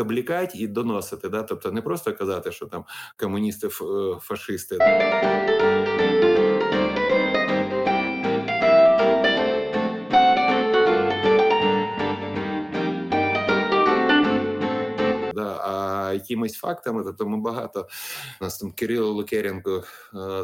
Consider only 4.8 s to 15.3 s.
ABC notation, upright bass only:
X:1
M:4/4
L:1/8
Q:"Swing" 1/4=160
K:Gm
V:1 name="Upright bass" clef=bass
B,,,2 D,, z G,,2 F,,2 | E,,2 ^C,,2 =C,,2 G,,,2 | C,,2 A,,,2 B,,,2 C,,2 | D,,2 B,,,2 C,,2 D,,2 |
G,,2 B,,2 A,,2 G,,2 | E,,2 F,,2 G,,2 E,,2 | D,,2 G,,,2 A,,,2 ^F,,,2 |]